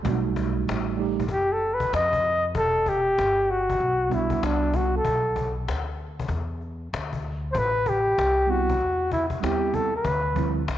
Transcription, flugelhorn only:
1.32 G4
1.53 A4
1.74 B4
1.94 D#5
2.57 A4
2.89 G4
3.51 F#4
4.14 E4
4.45 D4
4.76 F#4
4.97 A4
7.52 C5
7.58 B4
7.89 G4
8.51 F#4
9.13 E4
9.44 G4
9.75 A4
9.96 B4

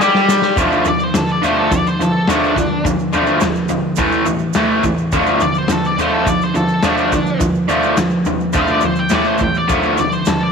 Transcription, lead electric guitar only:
0.88 D5
1.03 C5
1.17 A4
1.32 D5
1.44 C5
1.60 A4
1.74 D5
1.88 C5
2.02 A4
2.29 D4
5.42 D5
5.58 C5
5.72 A4
5.86 D5
6.00 C5
6.13 A4
6.29 D5
6.44 C5
6.56 A4
6.85 D4
8.57 F5
8.71 D5
8.85 C5
8.99 G5
9.14 D5
9.27 C5
9.44 G5
9.57 D5
9.99 D5
10.13 C5
10.28 A4
10.43 D5

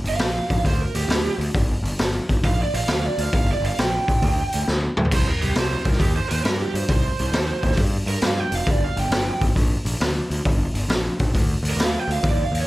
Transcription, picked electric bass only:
0.04 G1
0.19 A#1
0.50 A#1
0.64 D2
0.95 D2
1.08 D2
1.38 D2
1.54 G1
1.83 G1
1.99 G1
2.30 G1
2.43 A#1
2.74 A#1
2.88 D2
3.18 D2
3.33 G1
3.61 G1
3.79 A#1
4.08 A#1
4.22 D2
4.54 D2
4.68 D2
4.97 D2
5.12 C2
5.43 C2
5.56 C2
5.85 C2
6.00 D#2
6.31 D#2
6.44 G2
6.74 G2
6.89 C2
7.20 C2
7.32 D#2
7.63 D#2
7.77 G2
8.06 G2
8.23 G2
8.52 F1
8.67 G1
8.96 G1
9.09 G1
9.41 G1
9.55 A#1
9.85 A#1
10.00 D2
10.30 D2
10.46 G1
10.74 G1
10.88 A#1
11.20 A#1
11.34 D2
11.63 D2
11.76 D2
12.08 D2
12.23 D#2
12.52 D#2

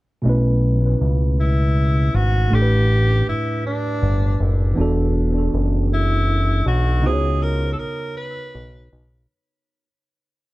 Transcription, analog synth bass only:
0.25 B1
1.01 C#2
2.14 G#1
2.52 A1
3.27 G1
4.02 G1
4.40 F#1
4.78 E1
5.53 F#1
6.66 B1
7.04 C#2
7.79 B1
8.55 B1
8.92 B1

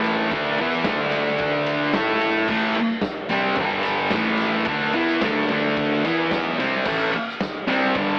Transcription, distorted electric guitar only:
Already playing: A2 E3 A3
0.32 D3 A3 D4
0.59 E3 B3 E4
0.87 D3 A3 D4
1.94 A3 E4 A4
2.49 A2 E3 A3
2.77 muted distorted electric guitar stroke
3.30 C3 G3 C4
3.57 G2 D3 G3
4.13 A2 E3 A3
4.67 D3 A3 D4
4.94 E3 B3 E4
5.23 D3 A3 D4
5.51 D3 A3 D4
6.05 E3 B3 E4
6.60 C3 G3 C4
6.86 A2 E3 A3
7.13 muted distorted electric guitar stroke
7.67 C3 G3 C4
7.95 G2 D3 G3

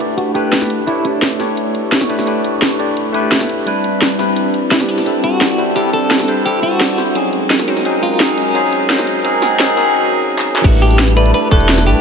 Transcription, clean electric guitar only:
Already playing: E4
0.17 F#4
0.35 G4
0.87 E4
1.05 D4
4.71 E4
4.89 G4
5.24 F#4
5.76 G4
5.93 A4
6.46 G4
6.63 F#4
7.50 D#4
7.68 F#4
8.03 F4
8.20 D#4
8.38 C#4
10.65 F#4
10.82 G4
11.17 B4
11.34 B4
11.52 A4
11.87 G4

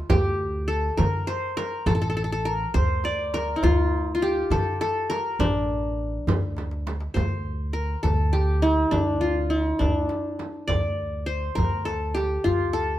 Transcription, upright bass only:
0.10 D2
0.98 D3
1.86 A1
2.74 D2
3.63 D2
4.50 D3
5.39 A1
6.27 D2
7.16 D2
8.04 D2
8.92 D2
9.80 D2
10.70 D2
11.57 D2
12.46 D2

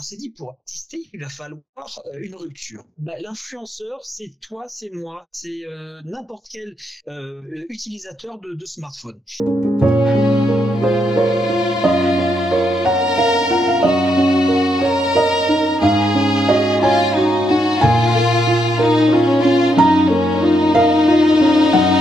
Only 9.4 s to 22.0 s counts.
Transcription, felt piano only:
Already playing: A#2 G#3 C#4 A#4
9.47 C#4
9.64 G#3
9.81 A#2 C#5
10.15 G#3
10.49 A#4
10.82 G#4 C5
11.16 A#4 C#5
11.49 F4
11.84 F#2 D#5
12.17 C#4
12.51 A#4 C#5
12.85 C#5 F#5
13.18 A#4 F5
13.50 F4 F#5
13.68 F5
13.83 F#2 D#5
14.17 C#4
14.48 A#4
14.82 C#5
15.15 A#4 D#5
15.49 D#4
15.82 G#2 F5
16.15 C#4
16.49 F#4 D#5
16.83 C#5 G#5
17.17 F#4
17.50 D#4
17.81 A#2 G#5
18.15 A#3
18.47 F4
18.79 A#4
19.12 F4
19.45 C#4
19.77 F#2 A#5
20.10 A#3
20.43 F4
20.75 A#4 F5
21.08 F4
21.41 C#4
21.73 F#2 F#5

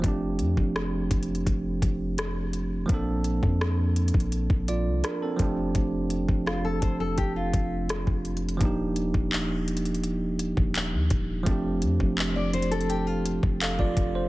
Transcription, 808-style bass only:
0.04 F1
0.40 F2
0.57 F1
1.11 F1
1.47 F1
1.82 F1
2.89 A#1
3.43 F2
4.14 A#1
4.50 A#1
4.86 C2
5.39 F1
5.75 F1
6.29 F1
6.82 F1
7.18 F1
7.54 F1
8.07 F1
8.61 D#1
9.14 D#1
10.57 D#1
10.93 D#2
11.11 D#1
11.47 F1
11.83 F2
12.00 F1
13.43 F1
13.79 F1

